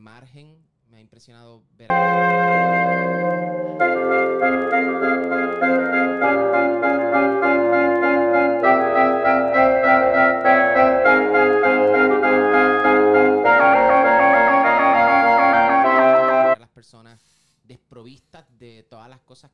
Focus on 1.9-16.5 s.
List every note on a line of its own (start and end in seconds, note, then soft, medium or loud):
1.90 2.52 C#2 soft
1.90 3.45 F3 soft
1.90 1.98 G#4 soft
1.90 3.44 C5 soft
1.90 3.48 F5 soft
2.07 2.55 A#4 soft
2.53 3.18 C2 soft
2.53 2.86 C5 soft
2.84 3.15 C#5 soft
3.16 3.79 D#2 soft
3.16 3.47 C5 soft
3.48 3.63 C5 soft
3.80 4.34 F2 medium
3.80 3.94 C4 soft
3.80 3.87 F4 medium
3.80 3.94 F5 soft
3.80 3.87 F5 soft
3.95 4.40 G4 medium
4.10 4.24 C4 soft
4.10 4.24 F5 soft
4.10 4.18 F5 soft
4.41 4.94 F2 medium
4.41 4.55 C4 soft
4.41 4.71 G#4 medium
4.41 4.48 F5 soft
4.41 4.55 F5 soft
4.71 4.85 C4 soft
4.71 4.79 A#4 medium
4.71 4.78 F5 soft
4.71 4.86 F5 soft
4.87 5.02 G4 medium
5.01 5.54 F2 medium
5.01 5.15 C4 soft
5.01 5.16 G#4 medium
5.01 5.15 F5 soft
5.01 5.09 F5 soft
5.31 5.45 C4 soft
5.31 5.64 G#4 medium
5.31 5.45 F5 soft
5.31 5.38 F5 soft
5.60 6.15 F2 medium
5.60 5.75 C4 medium
5.60 5.80 C5 medium
5.60 5.67 F5 soft
5.60 5.75 F5 soft
5.79 5.92 A#4 medium
5.92 6.05 C4 soft
5.92 6.25 G#4 medium
5.92 5.98 F5 soft
5.92 6.05 F5 medium
6.21 6.75 A#2 medium
6.21 6.36 C#4 soft
6.21 6.55 G4 medium
6.21 6.35 F5 medium
6.21 6.29 G#5 medium
6.52 6.66 C#4 soft
6.52 6.84 F4 medium
6.52 6.67 F5 soft
6.52 6.60 G#5 soft
6.81 7.27 A#2 medium
6.81 6.96 C#4 soft
6.81 7.01 G#4 medium
6.81 6.96 F5 medium
6.81 6.91 G#5 soft
6.99 7.14 F4 medium
7.12 7.26 C#4 medium
7.12 7.41 G4 medium
7.12 7.26 F5 medium
7.12 7.20 G#5 medium
7.42 7.96 A#2 medium
7.42 7.57 C#4 soft
7.42 8.60 F4 medium
7.42 7.55 F5 medium
7.42 7.51 G#5 medium
7.72 7.87 C#4 medium
7.72 7.86 F5 medium
7.72 7.81 G#5 soft
8.02 8.56 A#2 medium
8.02 8.16 C#4 medium
8.02 8.16 F5 medium
8.02 8.11 G#5 medium
8.32 8.46 C#4 soft
8.32 8.46 F5 medium
8.32 8.41 G#5 medium
8.62 9.17 A#2 medium
8.62 8.77 C4 medium
8.62 8.70 G4 medium
8.62 8.77 E5 medium
8.62 8.71 G5 medium
8.78 9.23 G#4 medium
8.95 9.08 C4 medium
8.95 9.08 E5 medium
8.95 9.01 G5 medium
9.23 9.77 A#2 medium
9.23 9.39 C4 medium
9.23 9.38 A#4 medium
9.23 9.37 E5 medium
9.23 9.31 G5 medium
9.53 9.68 C4 medium
9.53 9.86 C5 medium
9.53 9.67 E5 medium
9.53 9.62 G5 medium
9.83 10.37 A#2 medium
9.83 9.98 C4 medium
9.83 10.00 A#4 medium
9.83 9.97 E5 medium
9.83 9.93 G5 medium
10.01 10.08 C5 medium
10.13 10.28 C4 medium
10.13 10.29 A#4 medium
10.13 10.27 E5 medium
10.13 10.22 G5 medium
10.44 10.97 A#2 medium
10.44 10.57 C4 medium
10.44 10.77 C#5 medium
10.44 10.58 E5 medium
10.44 10.51 G5 medium
10.75 10.88 C4 medium
10.75 11.04 C5 medium
10.75 10.88 E5 medium
10.75 10.82 G5 medium
11.04 11.57 G#2 medium
11.04 11.19 C4 medium
11.04 11.18 A#4 medium
11.04 11.18 F5 medium
11.04 11.13 G#5 medium
11.34 11.48 C4 medium
11.34 11.64 G#4 medium
11.34 11.47 F5 medium
11.34 11.43 G#5 medium
11.63 12.17 G#2 medium
11.63 11.78 C4 medium
11.63 11.94 C5 medium
11.63 11.77 F5 medium
11.63 11.71 G#5 medium
11.93 12.09 C4 medium
11.93 12.01 A#4 medium
11.93 12.07 F5 medium
11.93 12.02 G#5 medium
12.10 12.17 G4 medium
12.23 12.77 G#2 medium
12.23 12.37 C4 medium
12.23 13.15 G#4 loud
12.23 12.36 F5 medium
12.23 12.30 G#5 medium
12.53 12.67 C4 medium
12.53 12.67 F5 medium
12.53 12.60 G#5 medium
12.84 13.37 G#2 medium
12.84 12.98 C4 medium
12.84 12.98 F5 medium
12.84 12.92 G#5 medium
13.14 13.28 C4 medium
13.14 13.27 F5 medium
13.14 13.22 G#5 medium
13.44 13.97 A#2 medium
13.44 13.60 A#3 medium
13.44 13.75 A#4 loud
13.44 13.61 F5 medium
13.44 13.62 A#5 medium
13.58 13.76 C#4 medium
13.58 13.75 C#5 medium
13.58 13.76 G5 medium
13.74 13.90 A#3 medium
13.74 14.06 C5 medium
13.74 13.91 F5 medium
13.74 13.91 A#5 medium
13.89 14.04 C#4 medium
13.89 14.03 C#5 medium
13.89 14.04 G5 medium
14.03 14.48 A#2 medium
14.03 14.20 A#3 medium
14.03 14.65 C#5 medium
14.03 14.21 F5 medium
14.03 14.21 A#5 medium
14.18 14.35 C#4 medium
14.18 14.35 C#5 medium
14.18 14.36 G5 medium
14.34 14.50 A#3 medium
14.34 14.50 F5 medium
14.34 14.51 A#5 medium
14.48 14.63 C#4 medium
14.48 14.63 C#5 medium
14.48 14.64 G5 medium
14.64 15.16 A#2 medium
14.64 14.80 A#3 medium
14.64 14.93 D#5 medium
14.64 14.80 F5 medium
14.64 14.81 A#5 medium
14.78 14.94 C#4 medium
14.78 14.95 C#5 medium
14.78 14.96 G5 medium
14.93 15.10 A#3 medium
14.93 15.09 F5 medium
14.93 15.52 F5 loud
14.93 15.10 A#5 medium
15.07 15.22 C#4 medium
15.07 15.22 C#5 medium
15.07 15.23 G5 medium
15.22 15.75 A#2 medium
15.22 15.39 A#3 medium
15.22 15.40 F5 medium
15.22 15.40 A#5 medium
15.38 15.54 C#4 medium
15.38 15.55 C#5 medium
15.38 15.54 G5 medium
15.53 15.69 A#3 medium
15.53 15.71 F5 medium
15.53 15.66 G5 medium
15.53 15.70 A#5 medium
15.68 15.83 C#4 medium
15.68 15.84 C#5 medium
15.68 15.83 G5 medium
15.83 16.36 C3 medium
15.83 15.99 E4 medium
15.83 16.42 E5 loud
15.83 16.01 E5 medium
15.83 16.00 C6 medium
15.97 16.16 C4 medium
15.97 16.15 C5 medium
15.97 16.16 G5 medium
16.14 16.30 E4 medium
16.14 16.30 E5 medium
16.14 16.31 C6 medium
16.28 16.43 C4 medium
16.28 16.43 C5 medium
16.28 16.44 G5 medium
16.43 16.55 C3 medium
16.43 16.55 E4 medium
16.43 16.55 E5 medium
16.43 16.55 C6 medium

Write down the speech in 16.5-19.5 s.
a las personas desprovistas de todas las cosas